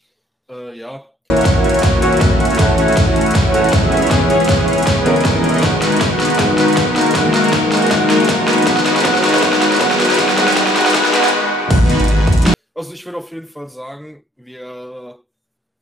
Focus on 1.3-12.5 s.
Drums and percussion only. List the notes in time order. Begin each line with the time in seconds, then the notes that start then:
1.37 closed hi-hat
1.41 closed hi-hat
1.45 kick, snare, closed hi-hat
1.64 closed hi-hat
1.69 closed hi-hat
1.74 closed hi-hat
1.79 closed hi-hat
1.83 kick, snare, closed hi-hat
2.02 closed hi-hat
2.13 closed hi-hat
2.17 closed hi-hat
2.21 kick, snare, closed hi-hat
2.40 closed hi-hat
2.45 closed hi-hat
2.50 closed hi-hat
2.55 closed hi-hat
2.59 kick, snare, closed hi-hat
2.78 closed hi-hat
2.88 closed hi-hat
2.93 closed hi-hat
2.97 kick, snare, closed hi-hat
3.16 closed hi-hat
3.21 closed hi-hat
3.26 closed hi-hat
3.31 closed hi-hat
3.35 kick, snare, closed hi-hat
3.54 closed hi-hat
3.64 closed hi-hat
3.69 closed hi-hat
3.73 kick, snare, closed hi-hat
3.92 closed hi-hat
3.97 closed hi-hat
4.02 closed hi-hat
4.07 closed hi-hat
4.11 kick, snare, closed hi-hat
4.30 closed hi-hat
4.40 closed hi-hat
4.44 closed hi-hat
4.49 kick, snare, closed hi-hat
4.68 closed hi-hat
4.73 closed hi-hat
4.78 closed hi-hat
4.83 closed hi-hat
4.87 kick, snare, closed hi-hat
5.06 closed hi-hat
5.16 closed hi-hat
5.20 closed hi-hat
5.25 kick, snare, closed hi-hat
5.44 closed hi-hat
5.49 closed hi-hat
5.54 closed hi-hat
5.58 closed hi-hat
5.63 kick, snare, closed hi-hat
5.82 snare, closed hi-hat
5.92 closed hi-hat
5.96 closed hi-hat
6.01 kick, snare, closed hi-hat
6.20 snare, closed hi-hat
6.25 closed hi-hat
6.30 closed hi-hat
6.35 closed hi-hat
6.39 kick, snare, closed hi-hat
6.58 snare, closed hi-hat
6.68 closed hi-hat
6.73 closed hi-hat
6.77 kick, snare, closed hi-hat
6.96 snare, closed hi-hat
7.01 closed hi-hat
7.06 closed hi-hat
7.11 closed hi-hat
7.15 kick, snare, closed hi-hat
7.34 snare, closed hi-hat
7.44 closed hi-hat
7.48 closed hi-hat
7.53 kick, snare, closed hi-hat
7.72 snare, closed hi-hat
7.77 closed hi-hat
7.82 closed hi-hat
7.86 closed hi-hat
7.91 kick, snare, closed hi-hat
8.10 snare, closed hi-hat
8.20 closed hi-hat
8.25 closed hi-hat
8.29 kick, snare, closed hi-hat
8.48 snare, closed hi-hat
8.53 closed hi-hat
8.58 closed hi-hat
8.62 closed hi-hat
8.67 kick, snare, closed hi-hat
8.77 snare
8.86 snare, closed hi-hat
8.96 snare, closed hi-hat
9.00 closed hi-hat
9.05 kick, snare, closed hi-hat
9.15 snare
9.24 snare, closed hi-hat
9.29 closed hi-hat
9.34 snare, closed hi-hat
9.38 closed hi-hat
9.42 kick, snare, closed hi-hat
9.53 snare
9.62 snare, closed hi-hat
9.72 snare, closed hi-hat
9.76 closed hi-hat
9.81 kick, snare, closed hi-hat
9.91 snare
10.00 snare, closed hi-hat
10.05 closed hi-hat
10.10 snare, closed hi-hat
10.14 closed hi-hat
10.19 kick, snare, closed hi-hat
10.29 snare
10.38 snare, closed hi-hat
10.48 snare, closed hi-hat
10.52 closed hi-hat
10.57 kick, snare, closed hi-hat
10.67 snare
10.76 snare, closed hi-hat
10.81 closed hi-hat
10.86 snare, closed hi-hat
10.90 closed hi-hat
10.94 kick, snare, closed hi-hat
11.05 snare
11.13 snare, closed hi-hat
11.24 snare, closed hi-hat
11.28 closed hi-hat
11.71 kick, closed hi-hat, crash
11.89 closed hi-hat
12.00 closed hi-hat
12.04 closed hi-hat
12.08 closed hi-hat
12.27 kick, closed hi-hat
12.32 closed hi-hat
12.38 closed hi-hat
12.42 closed hi-hat
12.46 snare, closed hi-hat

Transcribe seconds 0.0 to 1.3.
Äh, ja.